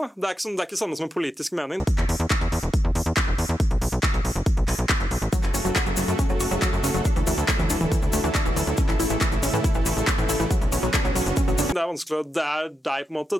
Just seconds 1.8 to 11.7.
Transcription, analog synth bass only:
1.98 E2
2.09 E2
2.20 E2
2.41 E2
2.52 E2
2.63 E1
2.85 E2
2.95 E2
3.06 E2
3.28 E1
3.38 E2
3.49 E2
3.71 B1
3.82 B1
3.92 B1
4.14 B1
4.25 B1
4.36 F#1
4.57 B1
4.68 B1
4.79 B1
5.00 F#1
5.11 B1
5.22 A1
5.44 F#1
5.54 F#1
5.65 F#1
5.87 F#1
5.97 F#1
6.08 F#2
6.30 F#1
6.41 F#1
6.51 F#1
6.73 F#2
6.84 F#1
6.94 F#1
7.16 D2
7.27 D2
7.38 D2
7.59 D2
7.70 D2
7.81 D1
8.02 D2
8.13 D2
8.24 D2
8.46 D1
8.56 D2
8.67 D2
8.89 A1
9.00 A1
9.10 A1
9.32 A1
9.43 A1
9.53 A2
9.75 A1
9.86 A1
9.97 A1
10.18 A2
10.29 A1
10.40 A1
10.61 B1
10.72 B1
10.83 B1
11.05 B1
11.15 B1
11.26 F#1
11.48 A1
11.59 F#1
11.69 B1

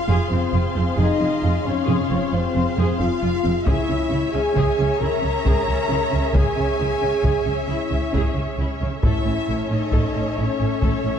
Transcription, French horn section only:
Already playing: F4
0.32 C4
0.98 D#4
1.66 C#4
2.33 C4
3.00 F4
3.68 E4
4.32 G#4
5.00 A#4
6.34 G#4
7.70 E4
9.04 E4
9.71 D#4
10.38 C#4

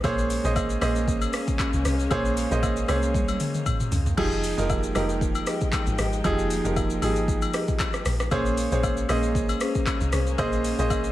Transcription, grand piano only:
0.04 A#3 G#4 C5 C#5
0.44 A#3 G#4 C5 D#5
0.81 A#3 G#4 C5 D#5
2.11 A#3 G#4 C5 C#5
2.51 A#3 G#4 C5 D#5
2.88 A#3 G#4 C5 C#5
4.17 F3 D#4 G4 G#4
4.58 F3 D#4 G4 A#4
4.95 F3 D#4 G4 A#4
6.24 F3 D#4 G4 G#4
6.65 F3 D#4 G4 A#4
7.02 F3 D#4 G4 G#4
8.31 A#3 G#4 C5 C#5
8.71 A#3 G#4 C5 C#5
9.09 A#3 G#4 C5 D#5
10.38 A#3 G#4 C5 D#5
10.78 A#3 G#4 C5 D#5

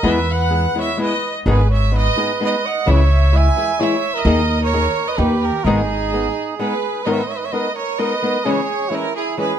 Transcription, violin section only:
0.09 E5
0.31 F#5
0.81 E5
1.03 D#5
1.50 B4
1.73 E5
1.98 D#5
2.45 D#5
2.67 F#5
2.90 E5
3.36 G#5
3.81 E5
4.17 D#5
4.64 C#5
5.08 D#5
5.17 B4
5.43 A#4
5.67 G#4
6.60 B4
7.06 D#5
7.14 E5
7.22 D#5
7.31 E5
7.36 D#5
7.45 E5
7.53 D#5
7.77 C#5
8.00 D#5
8.48 C#5
8.94 A#4
9.16 G#4
9.39 B4

